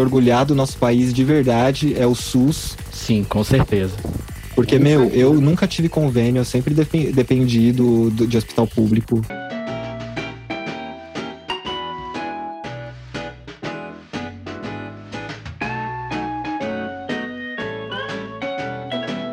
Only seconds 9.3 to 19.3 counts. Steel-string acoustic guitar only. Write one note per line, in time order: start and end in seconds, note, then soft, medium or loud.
9.67 9.90 E3 medium
9.67 9.90 A#3 medium
9.67 9.90 C#4 medium
9.67 9.90 G4 medium
9.67 9.91 A#4 medium
10.16 10.29 E3 medium
10.16 10.29 A#3 medium
10.16 10.29 C#4 medium
10.16 10.29 G4 medium
10.16 10.29 A#4 medium
10.66 10.89 E3 medium
10.66 10.89 A#3 medium
10.66 10.89 C#4 medium
10.66 10.90 G4 medium
10.66 10.90 A#4 medium
11.16 11.28 E3 medium
11.16 11.28 A#3 medium
11.16 11.28 C#4 medium
11.16 11.29 G4 medium
11.16 11.29 A#4 medium
11.66 11.88 E3 medium
11.66 11.89 B3 medium
11.66 11.89 D4 medium
11.66 11.89 G#4 medium
12.14 12.27 E3 medium
12.14 12.27 B3 medium
12.14 12.27 D4 medium
12.14 12.27 G#4 medium
12.64 12.87 E3 medium
12.64 12.87 B3 medium
12.64 12.87 D4 medium
12.64 12.88 G#4 medium
13.14 13.26 E3 medium
13.14 13.27 B3 medium
13.14 13.26 D4 medium
13.14 13.27 G#4 medium
13.63 13.86 E3 medium
13.63 13.87 B3 medium
13.63 13.87 D4 medium
13.63 13.87 G#4 medium
14.14 14.26 E3 medium
14.14 14.26 B3 medium
14.14 14.26 D4 medium
14.14 14.26 G#4 medium
14.63 14.86 E3 medium
14.63 14.86 B3 medium
14.63 14.86 D4 medium
14.63 14.87 G#4 medium
15.13 15.25 E3 medium
15.13 15.25 B3 medium
15.13 15.25 D4 medium
15.13 15.25 G#4 medium
15.62 15.85 B2 medium
15.62 15.85 F#3 medium
15.62 15.85 A3 medium
15.62 15.85 D#4 medium
15.62 15.85 F#4 medium
16.12 16.24 B2 medium
16.12 16.24 F#3 medium
16.12 16.24 A3 medium
16.12 16.24 D#4 medium
16.12 16.24 F#4 medium
16.62 16.84 B2 medium
16.62 16.84 F#3 medium
16.62 16.84 A3 medium
16.62 16.84 D#4 medium
16.62 16.85 F#4 medium
17.10 17.22 B2 medium
17.10 17.22 F#3 medium
17.10 17.23 A3 medium
17.10 17.23 D#4 medium
17.10 17.23 F#4 medium
17.59 17.83 E3 medium
17.59 17.83 G3 medium
17.59 17.83 C#4 medium
17.59 17.83 E4 medium
17.59 17.83 A4 medium
18.09 18.22 E3 medium
18.09 18.22 G3 medium
18.09 18.22 C#4 medium
18.09 18.22 E4 medium
18.09 18.22 A4 medium
18.59 18.82 E3 medium
18.59 18.82 G3 medium
18.59 18.82 C#4 medium
18.59 18.82 E4 medium
18.59 18.82 A4 medium
19.07 19.20 E3 medium
19.07 19.20 G3 medium
19.07 19.20 C#4 medium
19.07 19.20 E4 medium
19.07 19.21 A4 medium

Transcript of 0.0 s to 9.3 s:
orgulhar do nosso país de verdade, é o SUS. Sim, com certeza. Porque, meu, eu nunca tive convênio, eu sempre depen- dependi do, do- de hospital público